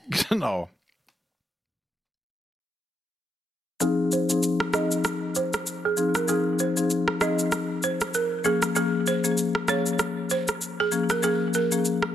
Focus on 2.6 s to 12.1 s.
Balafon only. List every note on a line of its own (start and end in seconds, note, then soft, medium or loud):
3.82 3.95 G#4 medium
4.13 4.26 C5 medium
4.74 4.87 D#5 medium
5.36 5.49 C5 medium
5.85 5.94 G#4 medium
6.16 6.25 A#4 medium
6.29 6.42 G#4 medium
6.60 6.73 C5 medium
7.22 7.35 D#5 medium
7.84 7.97 C5 medium
8.15 8.28 A#4 medium
8.46 8.58 G#4 medium
8.76 8.89 G#4 medium
9.08 9.20 C5 medium
9.69 9.82 C#5 medium
10.31 10.44 C5 medium
10.80 10.89 G#4 medium
11.11 11.20 A#4 medium
11.24 11.37 G#4 loud
11.55 11.68 A#4 medium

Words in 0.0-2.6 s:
Genau.